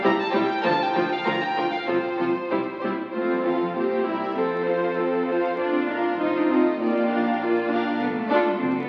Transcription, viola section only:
0.04 0.12 G3 medium
0.04 0.12 E4 medium
0.35 0.43 G3 medium
0.35 0.43 E4 medium
0.64 0.73 F3 medium
0.64 0.72 F4 medium
0.96 1.04 F3 medium
0.96 1.04 F4 soft
1.27 1.35 F3 medium
1.27 1.35 F4 medium
1.57 1.65 F3 soft
1.57 1.66 F4 soft
1.88 1.96 F3 soft
1.88 1.96 F4 medium
2.20 2.28 F3 soft
2.20 2.28 F4 soft
2.51 2.59 G3 soft
2.51 2.59 E4 soft
2.83 2.91 G3 soft
2.83 2.91 E4 soft
3.15 3.43 C4 soft
3.15 3.44 F4 soft
3.45 3.74 C4 soft
3.45 3.76 F4 soft
3.76 4.04 C4 soft
3.76 4.04 G4 soft
4.05 4.37 E4 soft
4.36 4.65 C4 soft
4.36 4.65 A4 soft
4.67 4.98 F4 soft
4.67 4.98 C5 soft
4.97 5.28 C4 soft
4.97 5.28 A4 soft
5.29 5.58 F4 soft
5.29 5.59 C5 soft
5.59 5.87 D4 soft
5.59 5.87 F4 soft
5.89 6.19 D4 soft
5.89 6.18 F4 soft
6.20 6.48 D#4 soft
6.20 6.48 F4 soft
6.50 6.81 D#4 soft
6.50 6.80 F4 soft
6.81 7.09 A#3 soft
6.81 7.09 F4 soft
7.11 7.41 D4 soft
7.42 7.72 A#3 soft
7.42 7.72 F4 soft
7.72 8.02 D4 soft
8.32 8.46 D4 soft
8.32 8.46 F4 medium

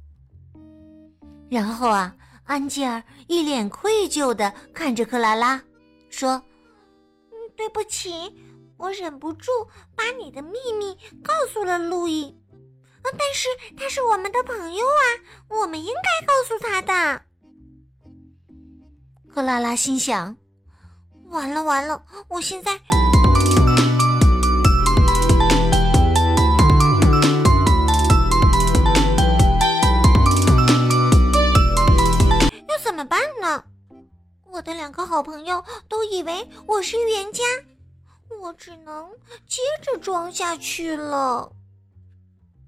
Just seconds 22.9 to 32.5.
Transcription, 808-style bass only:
22.92 23.13 B1 loud
23.13 23.24 B1 loud
23.24 23.55 F#2 loud
23.57 24.19 B2 loud
24.21 24.63 B1 loud
24.65 24.96 E1 loud
24.97 25.28 E1 loud
25.29 25.71 E1 loud
25.73 25.93 E1 loud
25.94 26.36 E2 loud
26.37 26.58 D2 loud
26.59 26.93 D3 loud
26.91 27.01 F#2 loud
27.02 27.43 D3 loud
27.45 27.66 F#2 loud
27.67 28.08 D2 loud
28.10 28.41 E1 loud
28.42 28.73 E1 loud
28.75 29.16 G1 loud
29.18 29.39 B1 loud
29.39 29.60 E1 loud
29.83 30.03 B1 loud
30.04 30.14 B1 loud
30.15 30.46 F#2 loud
30.47 31.09 B2 loud
31.12 31.53 B1 loud
31.55 31.86 E1 loud
31.88 32.19 E1 loud
32.20 32.49 E1 loud

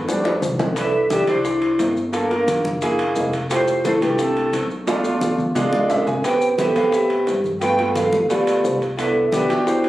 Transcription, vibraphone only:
0.78 1.09 A4 medium
1.12 1.27 G4 loud
1.29 1.93 E4 medium
2.14 2.78 D4 medium
3.52 3.86 F4 loud
3.86 3.93 E4 medium
4.02 4.10 D4 medium
4.20 4.67 C4 medium
4.88 5.52 B3 medium
6.24 6.60 B4 medium
6.59 6.76 A4 loud
6.77 6.94 A4 medium
6.93 7.41 G4 medium
7.61 7.93 B4 medium
7.94 8.30 A4 loud
8.29 8.77 G4 medium
8.97 9.30 A4 medium
9.31 9.67 G4 medium
9.65 9.88 E4 medium

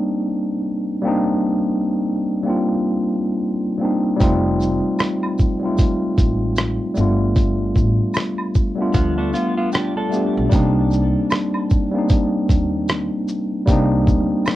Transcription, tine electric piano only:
0.00 0.52 G3 medium
0.00 0.53 A#3 medium
0.00 0.54 C4 medium
0.00 0.55 D4 medium
0.00 0.56 D#4 medium
1.02 2.14 G3 loud
1.02 2.14 A#3 loud
1.02 2.15 C4 loud
1.07 2.16 D4 loud
1.07 2.17 D#4 loud
2.43 3.51 G3 medium
2.43 3.52 A#3 medium
2.43 3.53 C4 medium
2.48 3.54 D4 medium
2.48 3.55 F4 medium
3.77 4.12 G3 medium
3.77 4.13 A#3 medium
3.77 4.14 C4 medium
3.83 4.14 D4 medium
3.83 4.15 D#4 medium
4.16 5.29 G3 loud
4.16 5.30 A3 medium
4.16 5.30 C4 loud
4.21 5.31 D#4 loud
4.21 5.32 F4 loud
5.59 6.84 G3 medium
5.59 5.67 G#3 medium
5.59 6.85 C4 medium
5.64 6.88 A3 medium
5.64 6.86 D#4 medium
5.64 6.87 F4 medium
6.94 8.23 G3 loud
6.94 8.24 A3 medium
6.94 8.25 B3 medium
7.00 8.26 D4 medium
7.00 8.27 F4 loud
8.75 9.83 G3 medium
8.75 9.84 A3 medium
8.75 9.85 B3 medium
8.81 9.86 D4 medium
8.81 9.87 F4 loud
10.09 10.43 G3 medium
10.09 10.44 A3 medium
10.09 10.45 B3 medium
10.14 10.46 D4 medium
10.14 10.47 G4 medium
10.49 11.61 G3 loud
10.49 11.61 A#3 loud
10.49 11.62 C4 loud
10.54 11.63 D4 loud
10.54 11.64 D#4 loud
11.92 13.16 G3 medium
11.92 13.17 A#3 medium
11.92 13.17 C4 medium
11.97 13.18 D4 medium
11.97 13.19 D#4 loud
13.66 14.55 G3 loud
13.66 14.55 A#3 loud
13.66 14.55 C4 loud
13.71 14.55 D4 loud
13.71 14.55 D#4 loud

